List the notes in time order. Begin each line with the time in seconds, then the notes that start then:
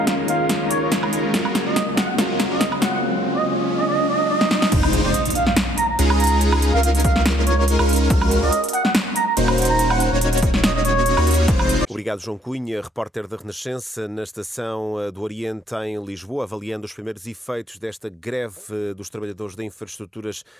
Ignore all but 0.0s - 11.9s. Already playing: C#2 C#3 D#3 G#3 A#3 C#4 D#4 F4 A#4, riser
0.07 F5, snare, closed hi-hat
0.26 D#3 G#3 A#3 C#4 F5, closed hi-hat
0.30 F4
0.49 snare, closed hi-hat
0.71 C#5, closed hi-hat
0.82 C#5
0.92 snare, closed hi-hat
1.03 G#3 C#4 D#4 F4 A#4, high woodblock
1.13 closed hi-hat
1.32 F#3 G#3 A#3 C#4 F4 F#4 A#4, snare, closed hi-hat
1.36 F4
1.45 high woodblock
1.55 snare, closed hi-hat
1.66 G#3 C#4 F4 F#4 A#4 D#5
1.76 snare, closed hi-hat
1.95 F#3 G#3 A#3 C#4 F#5, snare, closed hi-hat
1.99 F4
2.09 F#5
2.17 F#3 G#3 A#3 C#4 F4 F#4 A#4, snare, closed hi-hat
2.40 snare, closed hi-hat
2.51 G#3 C#4 F4 F#4 A#4 D#5
2.61 snare, closed hi-hat
2.72 high woodblock
2.80 F#3 G#3 A#3 C#4 F#5, snare, closed hi-hat
2.84 F4
2.93 F#5
3.35 D#5
3.78 D#5
3.88 D#5
4.09 D#5
4.30 D#5
4.41 snare
4.51 D#5, snare
4.62 snare
4.72 F1 G#3 C4 D#4 F4 C5, kick, closed hi-hat, crash, impact
4.83 high woodblock
4.93 closed hi-hat
5.04 F1 G#3 C4 D#4 F4 C5 D#5
5.14 closed hi-hat
5.25 closed hi-hat
5.30 closed hi-hat
5.35 F5, closed hi-hat
5.47 F5, snare
5.56 snare, closed hi-hat
5.78 A#5, closed hi-hat
5.89 A#5
5.99 C#2 G#3 C#4 D#4 F4 G#4, closed hi-hat
6.10 high woodblock
6.20 A#5, closed hi-hat
6.24 closed hi-hat
6.27 closed hi-hat
6.41 closed hi-hat
6.52 high woodblock
6.62 closed hi-hat
6.73 C#2 G#3 C#4 D#4 F4 A#4 F5
6.83 F5, closed hi-hat
6.95 closed hi-hat
7.00 closed hi-hat
7.04 F5, kick, closed hi-hat
7.16 snare
7.26 snare, closed hi-hat
7.47 C#5, closed hi-hat
7.58 C#5
7.68 closed hi-hat
7.79 C#2 G#3 C#4 D#4 F4 A#4, high woodblock
7.89 closed hi-hat
7.93 closed hi-hat
7.96 closed hi-hat
8.10 C#2 G#3 C#4 F4 F#4 A#4, kick, closed hi-hat
8.21 high woodblock
8.31 closed hi-hat
8.43 C#2 G#3 C#4 F4 F#4 A#4 D#5
8.52 closed hi-hat
8.64 closed hi-hat
8.69 closed hi-hat
8.73 F#5, closed hi-hat
8.85 F#5, snare
8.95 snare, closed hi-hat
9.16 A#5, closed hi-hat
9.27 A#5
9.37 D#1 A#3 C#4 D#4 F#4 C5, closed hi-hat
9.48 high woodblock
9.58 closed hi-hat
9.62 closed hi-hat
9.65 closed hi-hat
9.69 A#5
9.79 closed hi-hat
9.90 F#5, high woodblock
10.00 F#5, closed hi-hat
10.12 D#1 A#3 C#4 D#4 F#4 C#5
10.21 closed hi-hat
10.33 closed hi-hat
10.38 closed hi-hat
10.42 kick, closed hi-hat
10.54 snare
10.64 D#5, snare, closed hi-hat
10.75 D#5
10.85 C#5, closed hi-hat
11.06 closed hi-hat
11.17 D#2 A#3 C#4 D#4 F#4 C#5, high woodblock
11.27 closed hi-hat
11.31 closed hi-hat
11.34 closed hi-hat
11.48 F1 G#3 C4 D#4 F4 C5, kick, closed hi-hat
11.59 high woodblock
11.69 closed hi-hat
11.81 F1 G#3 C4 D#4 F4 C5 D#5